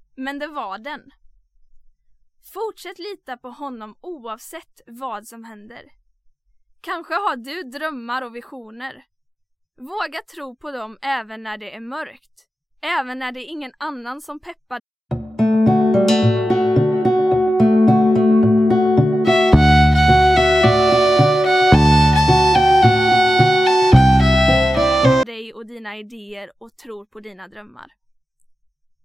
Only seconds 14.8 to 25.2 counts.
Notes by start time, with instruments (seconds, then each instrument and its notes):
15.11 steel-string acoustic guitar D2
15.39 steel-string acoustic guitar A3
15.66 steel-string acoustic guitar D3 F#4
15.94 steel-string acoustic guitar G3
16.08 steel-string acoustic guitar A3
16.22 steel-string acoustic guitar A2
16.50 steel-string acoustic guitar F#4
16.76 steel-string acoustic guitar D3
17.05 steel-string acoustic guitar F#4
17.31 steel-string acoustic guitar D2
17.60 steel-string acoustic guitar A3
17.87 steel-string acoustic guitar D3 F#4
18.15 steel-string acoustic guitar A3
18.43 steel-string acoustic guitar A2
18.70 steel-string acoustic guitar F#4
18.97 steel-string acoustic guitar D3
19.26 steel-string acoustic guitar F#4, fiddle E5
19.53 picked electric bass D2, steel-string acoustic guitar D2, fiddle F#5
19.94 fiddle F#5
20.08 steel-string acoustic guitar D3 F#4
20.36 steel-string acoustic guitar F#4, fiddle E5
20.63 steel-string acoustic guitar A2 F#4, fiddle D5
20.92 steel-string acoustic guitar F#4
21.18 steel-string acoustic guitar D3 F#4
21.46 fiddle F#5
21.72 picked electric bass D2, steel-string acoustic guitar D2, fiddle A5
22.15 fiddle A5
22.28 steel-string acoustic guitar D3 F#4
22.55 steel-string acoustic guitar F#4, fiddle G5
22.83 steel-string acoustic guitar A2 F#4, fiddle F#5
23.11 steel-string acoustic guitar F#4
23.39 steel-string acoustic guitar D3 F#4
23.66 fiddle A5
23.92 picked electric bass C2, steel-string acoustic guitar C3, fiddle G5
24.22 fiddle E5
24.48 steel-string acoustic guitar E3 C4
24.77 steel-string acoustic guitar E4, fiddle D5
25.03 steel-string acoustic guitar C3 C4, fiddle C5